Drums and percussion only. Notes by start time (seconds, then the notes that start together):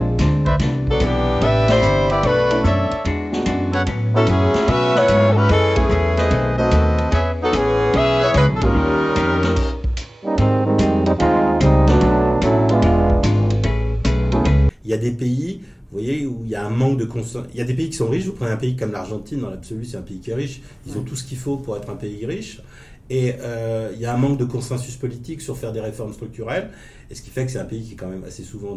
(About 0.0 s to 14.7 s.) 0.19 kick, snare, hi-hat pedal, ride
0.46 kick, ride
0.59 kick, snare, ride
0.87 kick
1.00 hi-hat pedal, ride
1.41 kick, ride
1.68 snare, ride
1.82 hi-hat pedal
2.10 ride
2.23 kick, ride
2.51 ride
2.64 kick, hi-hat pedal
2.91 ride
3.05 kick, ride
3.33 snare
3.46 kick, hi-hat pedal, ride
3.73 ride
3.87 kick, ride
4.27 kick, hi-hat pedal, ride
4.54 snare, ride
4.68 kick, ride
4.95 snare
5.08 kick, hi-hat pedal, ride
5.49 kick, ride
5.76 kick, ride
5.90 hi-hat pedal
6.17 snare, ride
6.31 kick, ride
6.71 kick, hi-hat pedal, ride
6.98 ride
7.12 kick, ride
7.53 kick, hi-hat pedal, ride
7.93 kick, ride
8.34 kick, hi-hat pedal, ride
8.61 kick, ride
9.16 kick, hi-hat pedal, ride
9.43 snare, ride
9.56 kick, crash, ride
9.84 kick
9.97 kick, hi-hat pedal, ride
10.38 kick, ride
10.79 kick, hi-hat pedal, ride
11.06 ride
11.20 kick, ride
11.61 kick, hi-hat pedal, ride
11.87 snare, ride
12.01 kick, ride
12.42 kick, hi-hat pedal, ride
12.69 ride
12.82 kick, ride
13.10 kick
13.23 hi-hat pedal, ride
13.50 ride
13.63 kick, ride
14.05 kick, hi-hat pedal, ride
14.32 ride
14.45 kick, ride